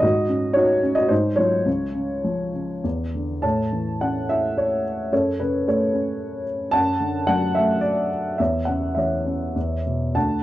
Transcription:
0.00 G#2 F#4 D#5
0.29 C#4
0.53 D#4 F#4 C#5
0.83 C#4
0.95 F#4 D#5
1.09 G#2 D#4 C5
1.36 F#3 F4 C#5
1.66 C#2
1.95 C#3
2.24 F3
2.53 C#3
2.84 E2
3.15 D3
3.42 A2 C#5 A5
3.73 E3
4.01 C#4 F#5
4.29 E4 E5
4.58 C#5
5.13 F#2 A4 C#5
5.40 C#3 B4
5.67 A3 A4 C#5
5.94 C#4
6.71 F#2 F#5 A5
7.00 D3
7.27 F#3 F#5
7.55 A3 E5
7.81 D5
8.38 E2 C#5 E5
8.65 C#3 F#5
8.95 E3 C#5 E5
9.26 C#4
9.56 E2
9.86 B2
10.15 D2 F#5 A5

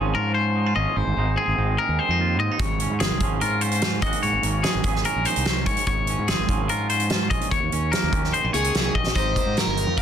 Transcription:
Already playing: G#1 G#2 F3 C4 C#4 D#4 G#4
0.15 G#2 F4 A#4
0.34 C#4 C5
0.55 G#2 D#4
0.66 F4
0.76 G#1 C#4 D#5
0.96 G#1 G#2 C5
1.07 G#1
1.17 G#1 D#4
1.37 C4 G#4
1.47 G#1
1.58 G#1 D#3 D#4
1.78 G#4 A#4
1.88 D#2
1.99 C4 C5
2.09 F2 D#4
2.20 D#2 F4
2.39 G#2 D#5
2.51 D#4
2.60 G#1 G#2 C#5, kick, closed hi-hat
2.80 C#4, closed hi-hat
2.90 G#2
3.00 G#1 C4 G#4, snare, closed hi-hat
3.11 C2
3.20 G#1 F3 C#4, kick, closed hi-hat
3.41 G#2 F4 A#4, closed hi-hat
3.61 C#4 C5, closed hi-hat
3.71 closed hi-hat
3.82 G#2 F4, snare, closed hi-hat
4.02 G#1 G#2 D#3 A#3 C#4 D#5, kick, closed hi-hat
4.07 F#4
4.13 closed hi-hat
4.23 G#2 C#4 C#5, closed hi-hat
4.33 G#1
4.43 G#1 A#3, closed hi-hat
4.63 D#3 C#4 G#4, snare, closed hi-hat
4.75 G#1
4.84 G#1 G#4, kick, closed hi-hat
4.95 snare
5.05 C#4 A#4, closed hi-hat
5.16 A#1
5.25 G#2 D#4 C5, closed hi-hat
5.36 C2, closed hi-hat
5.45 C#4, snare, closed hi-hat
5.66 G#2 C#5, kick, closed hi-hat
5.77 closed hi-hat
5.87 G#1 G#2 C#5, kick, closed hi-hat
6.07 C#4, closed hi-hat
6.19 G#2
6.28 G#1 C4 G#4, snare, closed hi-hat
6.39 G#1
6.48 G#1 F3 C#4, kick, closed hi-hat
6.69 G#2 F4 A#4, closed hi-hat
6.90 C#4 C5, closed hi-hat
7.00 closed hi-hat
7.10 G#2 F4, snare, closed hi-hat
7.30 A#1 C#4 D#5, kick, closed hi-hat
7.41 closed hi-hat
7.51 D#2 C#5, kick, closed hi-hat
7.63 D#2
7.72 D#2 C#4, closed hi-hat
7.92 A#3 A#4, snare, closed hi-hat
8.03 D#2
8.12 D#2 D#3 C#4, kick, closed hi-hat
8.24 snare
8.33 D#4 C5, closed hi-hat
8.44 A#1 F4
8.53 C#2 C#4 G#4 C#5, closed hi-hat
8.64 closed hi-hat
8.74 C2 A#2 G4, snare, closed hi-hat
8.95 A#1 C#4 D#5, kick
9.07 snare
9.16 G#1 G#2 D#3 C4 D#4 G4 C5 D#5, kick, closed hi-hat
9.36 G4, kick, closed hi-hat
9.46 G#2
9.57 D#3 A#4, snare, closed hi-hat
9.67 G1
9.77 D#4, closed hi-hat
9.87 F2
9.97 G4 A#4, kick, closed hi-hat

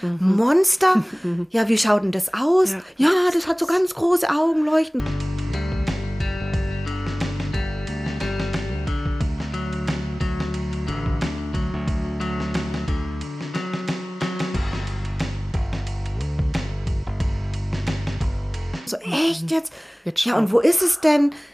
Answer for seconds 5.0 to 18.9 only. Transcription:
Already playing: G1 D3
5.06 snare
5.20 ride
5.38 ride
5.53 D2 G3, ride
5.72 kick
5.87 G1, snare, ride
6.20 G3, kick, ride
6.40 G1
6.54 kick, ride
6.86 D3, ride
7.06 snare
7.20 snare, ride
7.40 snare
7.53 G1 G3, kick, ride
7.87 D2, ride
8.06 snare
8.20 G1 G3, snare, ride
8.40 snare
8.53 snare, ride
8.73 D2
8.87 D3, kick, ride
9.06 kick
9.20 D2, kick, ride
9.40 snare
9.54 F#3, ride
9.73 ride
9.87 snare, ride
10.21 D2 F#3, kick, ride
10.40 snare
10.54 ride
10.73 ride
10.88 A1 D3, ride
11.06 kick
11.21 D2, snare, ride
11.54 F#3, kick, ride
11.74 D2
11.88 kick, ride
12.20 F#3, ride
12.40 snare
12.54 snare, ride
12.74 snare
12.88 D2 D3, kick, ride
13.21 ride
13.41 snare
13.54 F#3, snare, ride
13.74 snare
13.88 snare, ride
14.21 F#3, snare, ride
14.39 snare, ride
14.54 G1, kick, crash, ride
14.73 snare
14.87 ride
15.05 ride
15.20 snare, ride
15.54 G1, kick, ride
15.73 snare
15.87 ride
16.06 ride
16.21 D2, ride
16.39 kick
16.54 G1, snare, ride
16.87 kick, ride
17.07 G1
17.20 kick, ride
17.54 ride
17.73 snare
17.87 snare, ride
18.07 snare
18.20 G1, kick, ride
18.54 F1, ride
18.74 snare

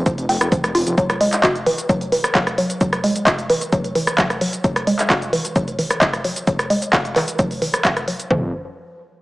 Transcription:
0.06 F3, kick, closed hi-hat, shaker
0.18 F1, closed hi-hat, shaker
0.29 F1 C4, open hi-hat
0.41 F1, cross-stick, closed hi-hat, shaker
0.52 F3, kick, closed hi-hat, shaker
0.64 F1, cross-stick, closed hi-hat, shaker
0.75 F1 F4, open hi-hat
0.87 F1, closed hi-hat, shaker
0.98 F#3, kick, closed hi-hat, shaker
1.10 cross-stick, closed hi-hat, shaker
1.21 G#3, open hi-hat
1.33 clap, closed hi-hat, shaker
1.43 F#4, kick, clap, closed hi-hat, shaker
1.55 closed hi-hat, shaker
1.66 E3, open hi-hat
1.78 closed hi-hat, shaker
1.89 F#3, kick, closed hi-hat, shaker
2.01 closed hi-hat, shaker
2.12 E3, open hi-hat
2.24 cross-stick, closed hi-hat, shaker
2.35 F#3, kick, clap, closed hi-hat, shaker
2.47 cross-stick, closed hi-hat, shaker
2.58 F#3, open hi-hat
2.70 closed hi-hat, shaker
2.81 F#3, kick, closed hi-hat, shaker
2.93 cross-stick, closed hi-hat, shaker
3.04 G#3, open hi-hat
3.16 closed hi-hat, shaker
3.27 F#4, kick, clap, closed hi-hat, shaker
3.39 closed hi-hat, shaker
3.50 E3, open hi-hat
3.61 closed hi-hat, shaker
3.72 F#3, kick, closed hi-hat, shaker
3.84 closed hi-hat, shaker
3.95 E3, open hi-hat
4.07 cross-stick, closed hi-hat, shaker
4.18 F#3, kick, clap, closed hi-hat, shaker
4.30 cross-stick, closed hi-hat, shaker
4.41 F#3, open hi-hat
4.53 closed hi-hat, shaker
4.64 F#3, kick, closed hi-hat, shaker
4.76 cross-stick, closed hi-hat, shaker
4.87 G#3, open hi-hat
4.99 clap, closed hi-hat, shaker
5.10 F#4, kick, clap, closed hi-hat, shaker
5.22 closed hi-hat, shaker
5.33 E3, open hi-hat
5.45 closed hi-hat, shaker
5.56 F#3, kick, closed hi-hat, shaker
5.68 closed hi-hat, shaker
5.79 E3, open hi-hat
5.91 cross-stick, closed hi-hat, shaker
6.02 F#3, kick, clap, closed hi-hat, shaker
6.13 cross-stick, closed hi-hat, shaker
6.24 F#3, open hi-hat
6.36 closed hi-hat, shaker
6.47 F#3, kick, closed hi-hat, shaker
6.59 cross-stick, closed hi-hat, shaker
6.70 G#3, open hi-hat
6.82 closed hi-hat, shaker
6.93 F#4, kick, clap, closed hi-hat, shaker
7.05 closed hi-hat, shaker
7.16 E3, clap, open hi-hat
7.28 closed hi-hat, shaker
7.39 F#3, kick, closed hi-hat, shaker
7.51 open hi-hat, shaker
7.62 E3, open hi-hat
7.74 cross-stick, closed hi-hat, shaker
7.85 F#3, kick, clap, closed hi-hat, shaker
7.97 cross-stick, closed hi-hat, shaker
8.08 F#3, open hi-hat
8.20 closed hi-hat, shaker
8.30 F1 F3, kick, floor tom

